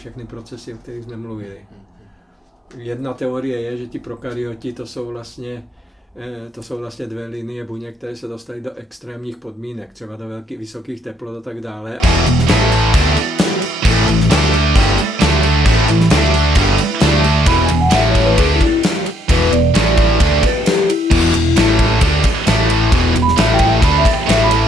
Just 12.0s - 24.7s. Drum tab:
CC |x-x-x-x-x-x-x-x-|x-x-x-x-x-x-x-x-|x-x-x-x-x-x-x-x-|----------------|
RD |----------------|----------------|----------------|x-x-x-x-x-x-x-x-|
SD |---oo-------o---|---oo-------o---|---oo-------o---|----o-------o---|
BD |o-------o-------|o-------o-------|o-------o-------|o-----o-o-o-----|

CC |----------------|x---------------|----------------|
RD |x-x-x-x-x-x-x-x-|--x-x-x-x-x-x-x-|x-x-x-x-x-x-x-x-|
SD |----o-------o---|----o-------o---|---oo-------o---|
BD |o-----o-o-o-----|o-----o-o-o-----|o-----o-o-o-----|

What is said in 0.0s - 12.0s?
všechny procesy, o kterých jsme mluvili. Jedna teorie je, že ti prokaryoti to jsou vlastně eh, to jsou vlastně dvě linie buněk, které se dostaly do extrémních podmínek, třeba do velkých, vysokých teplot a tak dále